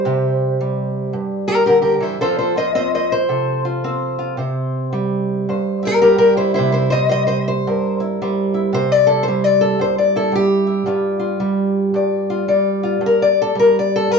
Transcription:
Already playing: G3 C5
0.05 C3 G4
0.61 G3
1.13 G2
1.48 G4 A#4
1.66 D3 G4 A#4
1.82 G4 A#4
2.00 E3 E4 C5
2.21 F3 C4 F4 A4 C5
2.38 A4 C5
2.56 F4 C5 D#5
2.75 C4 C5 D#5
2.95 C5 D#5
3.12 C5
3.29 C3 A4
3.65 F4
3.84 C4 C5
4.19 F4
4.37 C3 C5
4.93 G3
5.49 G2 C5
5.83 E4 G4
5.87 A#4
6.02 G3 G4 A#4
6.18 G4 A#4
6.37 E4 C5
6.54 E4 C5
6.58 C3
6.72 E4 C5
6.90 G3 C5 D#5
7.09 G3 C5 D#5
7.27 C5 D#5
7.48 C5
7.67 G2 A#4
8.00 E4
8.22 G3 C5
8.54 E4
8.73 C3 C5
8.92 D5
9.07 E4 A4
9.23 C5
9.28 G3
9.44 D5
9.61 A4
9.79 G2 C5
9.98 D5
10.16 E4 A4
10.32 G3 G4
10.67 E4
10.86 G2 G3 F4
11.19 F4
11.40 G3
11.94 G2 D5
12.30 F4
12.48 G3 D5
12.83 F4
13.01 G2
13.06 A#4
13.22 D5
13.42 A4
13.55 G3
13.59 A#4
13.79 D5
13.96 A4
14.10 G2 A#4

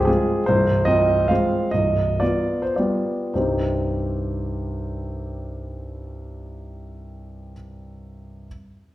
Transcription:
Already playing: C1 C2 C5
0.05 G#3 C4 F4 G#4
0.46 C1 C2 C5
0.85 C4 F4 D#5
1.28 G#3 C4 F4 F5
1.71 C1 C2 D#5
2.20 B3 F4 D5
2.62 C5
2.76 G3 B3 F4 D5
3.34 C2 G2 G3 C4 D#4 G4 C5

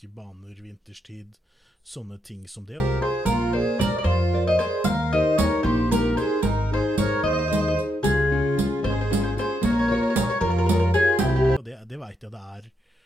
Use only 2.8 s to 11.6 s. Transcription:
Already playing: C2 C3 F4 G4 G#4 A#4 C5
3.00 F4 G#4 C5
3.25 A#1 A#3 F4 A#4, riq
3.53 G#4 A#4 C5 D5
3.79 A#1 A#4 C5 D5, riq
3.98 A#4 D5
4.04 F2 F3 F4 C5
4.34 A#4 C5 D5
4.47 C5 D#5
4.59 G#4 A#4 C5 D5, riq
4.84 D#2 D#3 A#4 F5, riq
5.13 D#4 G4 A#4 C5 D#5
5.37 D#2 D#4 G4 A#4 C#5, riq
5.63 A#1 A#3 G4 C5
5.91 D#4 G4 A#4, riq
6.17 D#4 G4 G#4 A#4 C5, riq
6.42 G#1 G#3 D#4 A#4, riq
6.72 D#4 G#4 C5
6.98 G#1 D#4 G#4 A#4 C5 C#5, riq
7.23 D#2 D#3 C5 D#5
7.33 D#5
7.39 D#5
7.48 D#4 G#4 C5 D#5
7.53 D#5, riq
7.61 D#5
7.68 D#5
7.77 D#4 G#4 C5, riq
8.03 C#2 C#3 F4 G#4, riq
8.32 C#4 F4 G#4
8.57 C#2 C#4 F4 G#4, riq
8.83 G#1 G#3 G#4 C5
8.92 C5
9.01 C5
9.11 C#4 F4 G#4 C5, riq
9.17 C5
9.23 C5
9.37 C#4 F4 G#4 C5, riq
9.62 A#1 A#3 A#4 C#5, riq
9.72 C#5
9.79 C#5
9.88 F4 A#4 C#5
9.95 C#5
10.03 C#5
10.10 C#5
10.15 A#1 F4 A#4 C#5, riq
10.23 C#5
10.30 C#5
10.41 F2 F3 F4 A#4
10.50 A#4
10.58 A#4
10.66 A#4, riq
10.70 F4 A#4 C#5
10.80 A#4
10.94 F4 G#4 A#4 C#5, riq
11.19 C2 C4 E4 G4, riq
11.28 G4
11.36 G4
11.44 G4
11.48 G4 C5 E5

